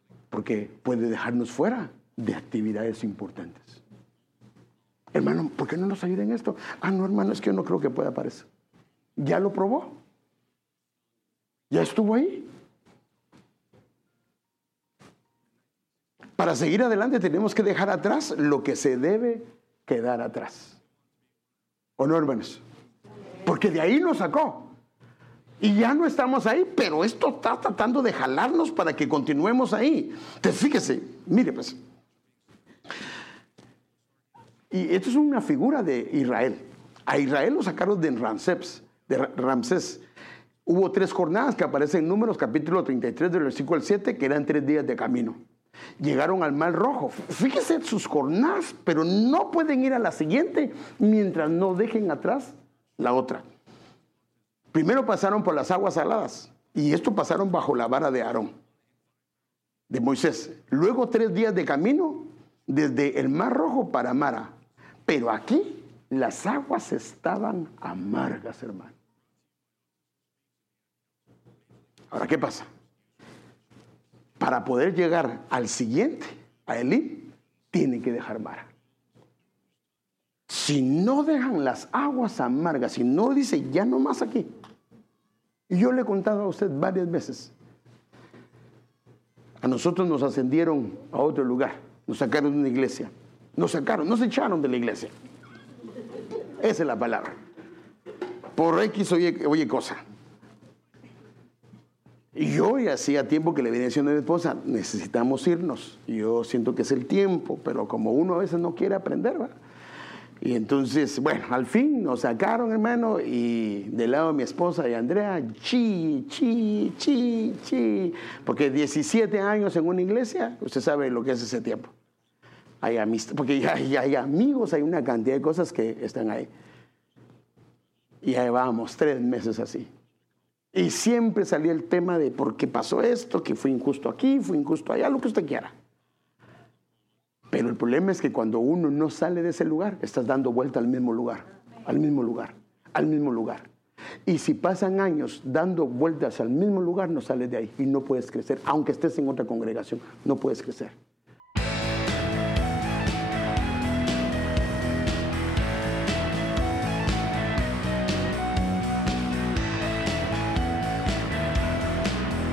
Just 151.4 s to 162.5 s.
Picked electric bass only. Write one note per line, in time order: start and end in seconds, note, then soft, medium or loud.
151.57 151.76 A1 medium
151.83 152.01 A1 medium
152.08 152.27 E1 medium
152.34 152.52 A1 medium
152.57 152.76 E2 medium
152.82 153.01 A1 medium
153.07 153.25 A1 medium
153.33 153.51 A1 medium
153.57 153.76 E1 medium
153.83 154.01 E1 medium
154.09 154.27 B1 medium
154.33 154.51 E1 medium
154.58 154.76 B1 medium
154.82 155.01 E1 medium
155.08 155.26 E1 medium
155.32 155.50 E1 medium
155.57 155.76 A1 medium
155.85 156.03 A1 loud
156.09 156.27 E1 medium
156.32 156.51 A1 medium
156.58 156.76 E2 loud
156.84 157.02 A1 loud
157.08 157.26 A1 medium
157.33 157.51 A1 medium
157.58 157.76 B1 loud
157.83 158.01 B1 loud
158.09 158.26 F#1 medium
158.32 158.51 B1 medium
158.56 158.75 F#2 medium
158.80 158.99 B1 loud
159.07 159.25 B1 medium
159.31 159.50 B1 medium
159.56 159.75 A1 medium
159.81 160.00 A1 medium
160.05 160.24 E1 medium
160.31 160.50 A1 medium
160.57 160.75 E2 loud
160.81 161.00 A1 medium
161.07 161.25 A1 medium
161.31 161.49 D#2 medium
161.56 161.74 E1 medium
161.82 162.00 E1 medium
162.06 162.25 B1 medium
162.32 162.50 E1 medium